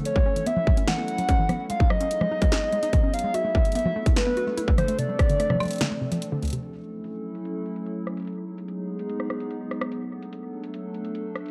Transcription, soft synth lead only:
X:1
M:4/4
L:1/8
Q:1/4=146
K:Bmix
V:1 name="Soft synth lead"
c2 e2 f4 | ^e d6 e | e2 e2 B3 =c | =d6- d z |
z8 | z8 | z8 |]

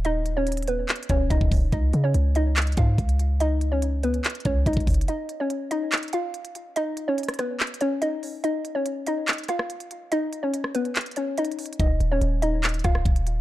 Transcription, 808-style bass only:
X:1
M:4/4
L:1/16
Q:1/4=143
K:Dbmix
V:1 name="808-style bass" clef=bass
E,,,8 z2 E,,,2 E,,, E,,, E,,,2 | D,,2 D,2 D,,6 A,,2 D,,4- | D,,8 z2 D,,2 D,, D,, G,,,2 | z16 |
z16 | z16 | z16 | E,,,2 E,,,2 E,,,6 D,,,2 E,,,4 |]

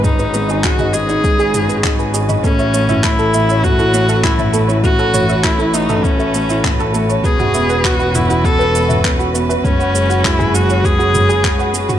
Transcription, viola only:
X:1
M:4/4
L:1/16
Q:1/4=100
K:Alyd
V:1 name="Viola"
D4 F2 G8 z2 | C4 E4 F4 E3 z | F4 E2 D2 C6 z2 | G4 F2 E2 A4 z4 |
C4 E2 F2 G6 z2 |]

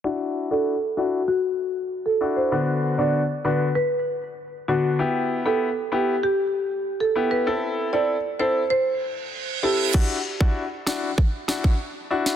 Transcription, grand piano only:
X:1
M:4/4
L:1/16
Q:1/4=97
K:Dmix
V:1 name="Grand piano"
[DEF]3 [DEF] z2 [DEF] z6 z [DEF]2 | [D,B,DF]3 [D,B,DF] z2 [D,B,DF] z6 z [D,B,DF]2 | [B,EG]3 [B,EG] z2 [B,EG] z6 z [B,EG]2 | [CEA]3 [CEA] z2 [CEA] z6 z [CEA]2 |
[DEF] z2 [DEF] z2 [DEF] z3 [DEF] z3 [DEF] z |]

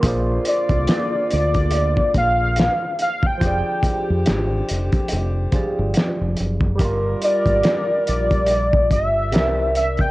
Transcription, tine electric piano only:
X:1
M:4/4
L:1/8
Q:"Swing 16ths" 1/4=71
K:Bbmix
V:1 name="Tine electric piano"
[B,FAcd]8 | [F,FGAd]4- [F,FGAd] [F,FGAd]3 | [G,FGBd]6 [C,CBde=e]2 |]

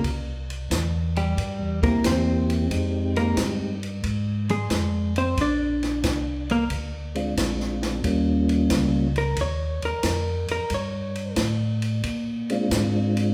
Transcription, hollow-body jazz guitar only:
X:1
M:4/4
L:1/8
Q:"Swing" 1/4=90
K:Bbdor
V:1 name="Hollow-body jazz guitar"
z3 [G,G]2 [B,B] [Cc]2- | [Cc] [B,B] z3 [A,A]2 [Cc] | [=D=d]3 [B,B] z4 | z3 B d B2 B |
d2 z6 |]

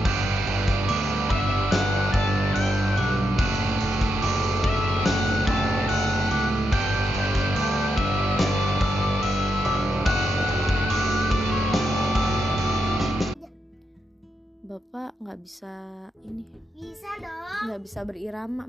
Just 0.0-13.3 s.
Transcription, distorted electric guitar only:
X:1
M:4/4
L:1/8
Q:1/4=72
K:D
V:1 name="Distorted electric guitar" clef=bass
[G,,D,G,B,DG]8 | [D,,A,,D,A,F]8 | [G,,D,G,B,DG]8 | [D,,A,,D,A,F]8 |]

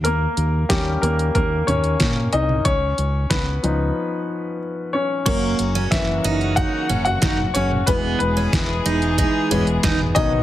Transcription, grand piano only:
X:1
M:4/4
L:1/16
Q:1/4=92
K:C#dor
V:1 name="Grand piano"
[A,A]4 =G2 [A,A]2 [A,A]2 [Cc]4 [Dd]2 | [Cc]4 [B,B]8 z2 [Cc]2 | [K:F#mix] c4 [E,e]4 [Ff]3 [Ff]3 [Cc]2 | B2 [B,B]12 [Dd]2 |]
V:2 name="Grand piano"
z4 [=G,A,C]12 | z6 [^E,B,D]8- [E,B,D]2 | [K:F#mix] [F,A,C]2 z12 z2 | [E,G,B,]6 z4 [E,G,B,]2 z2 [D,F,B,]2 |]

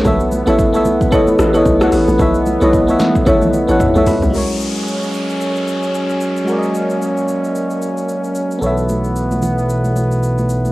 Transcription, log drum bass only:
X:1
M:4/4
L:1/16
Q:"Swing 16ths" 1/4=112
K:G#phr
V:1 name="Log drum bass" clef=bass
B,,,3 A,,,3 B,,,4 A,,,2 B,,,2 A,,, A,,, | B,,,3 B,,,3 z2 A,,, B,,,2 A,,, z B,,, C,, B,,, | z16 | z16 |
z16 |]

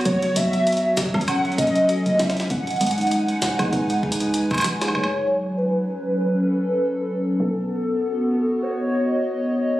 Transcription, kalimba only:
X:1
M:4/4
L:1/16
Q:"Swing 16ths" 1/4=98
K:F#dor
V:1 name="Kalimba" clef=bass
F, F z F, z2 C, F, C F, z F, F z F, z | z D, G, D G, z G, G z G, G G, z3 G | z16 | z16 |]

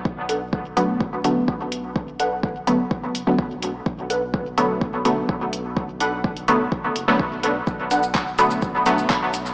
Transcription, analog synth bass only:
X:1
M:4/4
L:1/8
Q:1/4=126
K:Bm
V:1 name="Analog synth bass" clef=bass
B,,,6 B,,,2- | B,,,4 B,,, F,,, B,,,2 | B,,,6 B,,,2- | B,,,4 B,,, F,,, B,,,2 |
B,,,6 B,,,2 |]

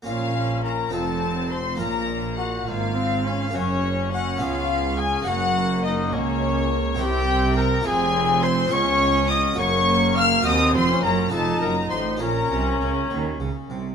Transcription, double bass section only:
X:1
M:6/8
L:1/8
Q:3/8=69
K:Bbm
V:1 name="Double bass section" clef=bass
B,,,3 F,,,3 | B,,,3 A,,,3 | G,,,3 D,,3 | G,,,3 D,,3 |
C,,3 F,,,3 | D,,3 G,,,3 | E,, F,,, G,,, F,,, G,,, =A,,, | B,,, C,, D,, E,, D,, C,, |]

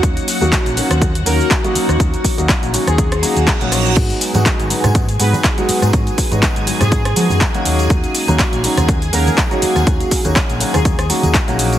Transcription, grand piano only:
X:1
M:4/4
L:1/16
Q:"Swing 16ths" 1/4=122
K:D#phr
V:1 name="Grand piano"
F,3 [F,A,CDF]3 [F,A,CDF]2 [F,A,CDF] z [F,A,CDF]3 [F,A,CDF]3 | [F,A,]3 [F,A,CDF]3 [F,A,CDF]2 [F,A,CDF] z [F,A,CDF]3 [F,A,CDF]3 | [G,B,D]3 [F,G,B,DF]3 [F,G,B,DF]2 [F,G,B,DF] z [F,G,B,DF]3 [F,G,B,DF]3 | [F,F]3 [F,G,B,DF]3 [F,G,B,DF]2 [F,G,B,DF] z [F,G,B,DF]3 [F,A,CDF]3 |
[F,A,]3 [F,A,CDF]3 [F,A,CDF]2 [F,A,CDF] z [F,A,CDF]3 [F,A,CDF]3 | [F,A,CD]3 [F,A,CDF]3 [F,A,CDF]2 A, z [F,A,CDF]3 [F,A,CDF]3 |]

